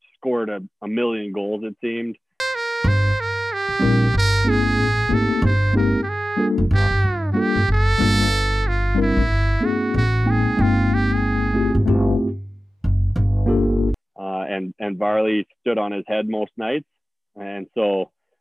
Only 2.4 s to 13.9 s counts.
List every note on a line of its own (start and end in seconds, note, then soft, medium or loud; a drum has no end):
2.40 2.57 C5 loud
2.55 2.90 A#4 loud
2.84 3.09 G1 loud
2.84 3.22 C5 loud
3.20 3.54 A#4 medium
3.53 4.15 G4 loud
3.68 muted upright bass stroke soft
3.79 4.06 A#1 loud
3.79 4.05 G3 medium
3.79 4.05 C4 medium
3.79 4.06 D4 medium
3.79 4.06 E4 medium
3.79 4.06 A#4 medium
4.14 4.77 G1 medium
4.18 4.51 A#4 loud
4.44 4.85 A3 medium
4.44 4.85 B3 medium
4.44 4.86 C#4 medium
4.44 4.86 E4 medium
4.44 4.87 G#4 medium
4.50 5.16 G#4 loud
4.77 5.02 A1 loud
5.09 5.25 G#1 medium
5.09 5.49 A3 medium
5.09 5.50 A#3 medium
5.09 5.50 C4 medium
5.09 5.51 D#4 medium
5.09 5.51 G4 medium
5.14 5.44 A4 medium
5.42 5.91 G1 loud
5.42 5.74 C5 medium
5.73 5.98 G#3 medium
5.73 5.99 A#3 medium
5.73 5.99 C4 medium
5.73 5.99 D#4 medium
5.73 6.00 G4 medium
5.73 6.01 A#4 medium
6.03 6.11 G4 medium
6.09 6.47 G#4 medium
6.37 6.62 G3 medium
6.37 6.63 A#3 medium
6.37 6.63 D4 medium
6.37 6.64 F4 medium
6.37 6.64 A4 medium
6.58 6.68 F1 medium
6.71 6.86 G1 loud
6.71 7.28 G4 medium
6.91 7.00 G1 medium
7.03 7.28 G2 medium
7.32 7.59 G3 medium
7.32 7.60 A#3 medium
7.32 7.60 D4 medium
7.32 7.60 F4 medium
7.32 7.42 F#4 medium
7.37 7.70 G4 loud
7.37 7.61 A4 medium
7.55 7.65 G1 medium
7.68 7.93 F#1 medium
7.72 8.69 A4 loud
7.98 9.13 G1 loud
7.98 8.24 G3 medium
7.98 8.24 A#3 medium
7.98 8.25 D4 medium
7.98 8.25 F4 medium
7.98 8.25 A4 medium
8.68 8.99 F4 medium
8.95 9.20 G3 medium
8.95 9.21 C4 medium
8.95 9.21 D4 medium
8.95 9.22 E4 medium
8.95 9.22 A#4 medium
9.02 9.67 E4 medium
9.17 9.30 A1 medium
9.30 9.54 G1 medium
9.60 10.01 A3 medium
9.60 10.01 B3 medium
9.60 10.02 C#4 soft
9.60 10.02 E4 soft
9.60 10.02 G#4 medium
9.65 9.96 F#4 medium
9.94 10.43 A1 loud
9.94 10.32 F#4 medium
10.24 10.55 G#3 medium
10.24 10.57 A#3 medium
10.24 10.57 C4 medium
10.24 10.58 D#4 medium
10.24 10.59 G5 medium
10.30 10.63 G#4 medium
10.57 11.71 G1 loud
10.57 11.49 G#3 medium
10.57 11.50 A#3 medium
10.57 11.50 C4 medium
10.57 11.51 D#4 medium
10.57 11.51 G5 medium
10.61 10.96 F4 medium
10.94 11.15 G4 medium
11.13 11.76 G#4 medium
11.54 11.79 A3 medium
11.54 11.79 C4 medium
11.54 11.80 E4 medium
11.54 11.80 F4 medium
11.54 11.80 G4 medium
11.75 11.84 G#1 medium
11.86 12.12 G1 medium
11.86 12.27 A3 medium
11.86 12.27 C4 medium
11.86 12.27 E4 medium
11.86 12.28 F4 medium
11.86 12.28 G4 medium
12.84 13.09 F#1 medium
13.16 13.94 G1 loud
13.46 13.87 A#3 medium
13.46 13.88 D4 medium
13.46 13.88 F4 medium
13.46 13.89 G4 medium
13.46 13.89 A4 medium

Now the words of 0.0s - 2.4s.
scored a, a million goals. It seemed,